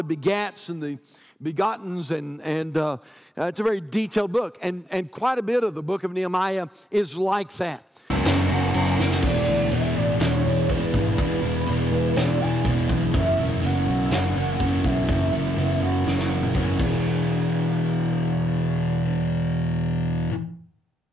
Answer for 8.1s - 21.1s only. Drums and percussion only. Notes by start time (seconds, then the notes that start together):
8.15 tambourine
8.25 snare, crash
8.39 tambourine
8.49 tambourine, crash
8.64 tambourine
8.74 tambourine, crash
9.00 snare
9.11 snare, tambourine
9.22 kick, crash
9.71 open hi-hat
10.20 snare, open hi-hat
10.70 kick, open hi-hat
10.94 kick
11.18 kick, open hi-hat
11.67 open hi-hat
12.16 snare, open hi-hat
12.65 kick, open hi-hat
12.89 kick
13.14 kick, open hi-hat
13.63 open hi-hat
14.11 snare, open hi-hat
14.60 kick, open hi-hat
14.84 kick
15.08 kick, open hi-hat
15.58 open hi-hat
16.07 snare
16.19 snare
16.43 high tom
16.55 kick, mid tom
16.79 kick, crash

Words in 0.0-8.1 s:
begats and the begottens, and, and uh, uh, it's a very detailed book. And, and quite a bit of the book of Nehemiah is like that.